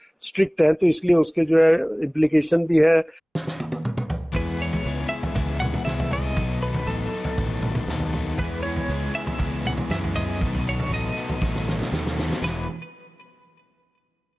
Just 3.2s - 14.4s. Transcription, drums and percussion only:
3.35 snare medium
3.47 snare medium
3.60 high tom medium
3.72 high tom medium
3.85 mid tom medium
3.97 mid tom medium
4.10 floor tom medium
4.34 kick medium
4.34 floor tom medium
4.73 floor tom medium
5.23 floor tom medium
5.35 kick loud
5.35 floor tom medium
5.62 mid tom medium
5.74 floor tom medium
5.74 mid tom medium
5.87 snare medium
6.00 floor tom medium
6.11 floor tom medium
6.37 kick medium
6.37 floor tom medium
6.74 floor tom medium
7.25 floor tom medium
7.38 kick loud
7.38 floor tom medium
7.62 mid tom medium
7.75 floor tom medium
7.75 mid tom medium
7.88 snare medium
8.00 floor tom medium
8.13 floor tom medium
8.38 kick medium
8.38 floor tom medium
8.76 floor tom medium
9.27 floor tom medium
9.39 kick loud
9.39 floor tom medium
9.65 mid tom medium
9.78 floor tom medium
9.78 mid tom medium
9.91 snare medium
10.04 floor tom medium
10.16 floor tom medium
10.41 kick medium
10.41 floor tom medium
10.55 floor tom medium
10.80 floor tom medium
11.29 floor tom medium
11.42 kick loud
11.42 snare medium
11.55 snare soft
11.68 snare medium
11.82 snare medium
11.93 snare medium
12.07 snare medium
12.19 snare medium
12.32 snare medium
12.45 snare medium

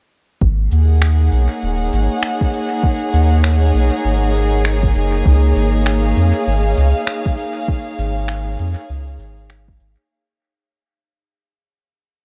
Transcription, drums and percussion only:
0.41 kick loud
0.71 cabasa medium
1.02 finger snap medium
1.32 cabasa soft
1.93 cabasa soft
2.23 finger snap medium
2.41 kick loud
2.53 cabasa soft
2.83 kick loud
3.14 cabasa medium
3.44 finger snap medium
3.74 cabasa medium
4.35 cabasa soft
4.65 finger snap medium
4.83 kick loud
4.95 cabasa medium
5.26 kick loud
5.56 cabasa medium
5.86 finger snap medium
6.16 cabasa medium
6.77 cabasa soft
7.07 finger snap medium
7.26 kick loud
7.37 cabasa medium
7.68 kick loud
7.98 cabasa soft
8.28 finger snap medium
8.59 cabasa medium
9.19 cabasa soft
9.50 finger snap medium
9.68 kick loud
9.80 cabasa soft

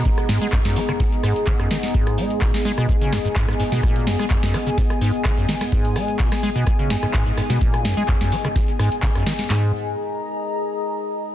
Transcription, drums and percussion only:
0.05 kick loud
0.05 closed hi-hat medium
0.18 cross-stick medium
0.18 closed hi-hat soft
0.29 snare medium
0.29 open hi-hat loud
0.41 closed hi-hat soft
0.53 kick loud
0.53 cross-stick medium
0.53 clap loud
0.53 closed hi-hat medium
0.65 snare medium
0.65 closed hi-hat soft
0.76 open hi-hat loud
0.89 cross-stick medium
0.89 closed hi-hat soft
1.00 kick loud
1.00 snare soft
1.00 closed hi-hat medium
1.12 closed hi-hat soft
1.23 cross-stick medium
1.23 open hi-hat loud
1.36 closed hi-hat soft
1.47 kick loud
1.47 clap loud
1.47 closed hi-hat medium
1.60 cross-stick medium
1.60 closed hi-hat soft
1.71 snare medium
1.71 open hi-hat loud
1.83 snare medium
1.83 closed hi-hat soft
1.94 kick loud
1.94 closed hi-hat medium
2.07 cross-stick medium
2.07 closed hi-hat soft
2.18 open hi-hat loud
2.30 closed hi-hat soft
2.41 kick loud
2.41 cross-stick medium
2.41 clap loud
2.41 closed hi-hat medium
2.54 snare medium
2.54 closed hi-hat soft
2.65 open hi-hat loud
2.78 cross-stick medium
2.78 closed hi-hat soft
2.89 kick loud
2.89 closed hi-hat medium
3.01 closed hi-hat soft
3.13 cross-stick medium
3.13 snare medium
3.13 open hi-hat loud
3.25 closed hi-hat soft
3.36 kick loud
3.36 clap loud
3.36 closed hi-hat medium
3.48 cross-stick medium
3.48 closed hi-hat soft
3.60 open hi-hat loud
3.72 snare medium
3.72 closed hi-hat soft
3.83 kick loud
3.83 cross-stick medium
3.83 closed hi-hat medium
3.96 closed hi-hat soft
4.07 snare medium
4.07 open hi-hat loud
4.19 cross-stick medium
4.19 closed hi-hat soft
4.30 kick loud
4.30 clap loud
4.30 closed hi-hat medium
4.43 snare medium
4.43 closed hi-hat soft
4.54 cross-stick medium
4.54 open hi-hat loud
4.67 closed hi-hat soft
4.78 kick loud
4.78 snare soft
4.78 closed hi-hat medium
4.90 cross-stick medium
4.90 closed hi-hat soft
5.01 open hi-hat loud
5.14 closed hi-hat soft
5.25 kick loud
5.25 cross-stick medium
5.25 clap loud
5.25 closed hi-hat medium
5.37 closed hi-hat soft
5.49 snare medium
5.49 open hi-hat loud
5.61 cross-stick medium
5.61 snare medium
5.61 closed hi-hat soft
5.72 kick loud
5.72 closed hi-hat medium
5.85 closed hi-hat soft
5.96 cross-stick medium
5.96 open hi-hat loud
6.08 closed hi-hat soft
6.19 kick loud
6.19 clap loud
6.19 closed hi-hat medium
6.32 cross-stick medium
6.32 snare medium
6.32 closed hi-hat soft
6.43 open hi-hat loud
6.56 closed hi-hat soft
6.67 kick loud
6.67 cross-stick medium
6.67 closed hi-hat medium
6.79 closed hi-hat soft
6.90 snare medium
6.90 open hi-hat loud
7.03 cross-stick medium
7.03 closed hi-hat soft
7.14 kick loud
7.14 clap loud
7.14 closed hi-hat medium
7.26 closed hi-hat soft
7.38 cross-stick medium
7.38 open hi-hat loud
7.50 snare medium
7.50 closed hi-hat soft
7.61 kick loud
7.61 closed hi-hat medium
7.74 cross-stick medium
7.74 closed hi-hat soft
7.85 snare medium
7.85 open hi-hat loud
7.97 closed hi-hat soft
8.08 kick loud
8.08 cross-stick medium
8.08 clap loud
8.08 closed hi-hat medium
8.21 snare medium
8.21 closed hi-hat soft
8.32 open hi-hat loud
8.45 cross-stick medium
8.45 closed hi-hat soft
8.56 kick loud
8.56 snare soft
8.56 closed hi-hat medium
8.68 closed hi-hat soft
8.79 cross-stick medium
8.79 open hi-hat loud
8.92 closed hi-hat soft
9.03 kick loud
9.03 clap loud
9.03 closed hi-hat medium
9.15 cross-stick medium
9.15 closed hi-hat soft
9.26 snare medium
9.26 open hi-hat loud
9.39 snare medium
9.39 closed hi-hat soft
9.50 snare loud
9.50 clap medium

